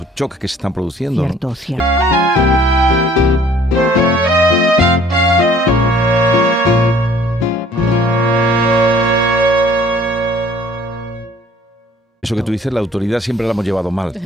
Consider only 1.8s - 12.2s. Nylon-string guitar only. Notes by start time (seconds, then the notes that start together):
2.10 F3 G#3 C#4 F4
2.35 C3 E3 A#3 C4 G4
2.89 E3 A#3 C4 G4
3.16 C3 E3 A#3 C4 G4
3.71 E3 A#3 C4 G4
3.95 F2 C3 F3 A3 C4 F4
4.50 F3 A3 C4 F4
4.78 F2 C3 F3 A3 C4 F4
5.37 F3 A3 C4 F4
5.66 A#2 F3 G#3 C#4 F4
6.32 F3 G#3 C#4 F4
6.65 A#2 F3 G#3 C#4 F4
7.40 F3 G#3 C#4 F4
7.72 A#2
7.78 F3
7.83 G#3
7.87 C#4
7.92 F4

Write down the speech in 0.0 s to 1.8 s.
choques que se están produciendo. ¿no? Cierto, cierto.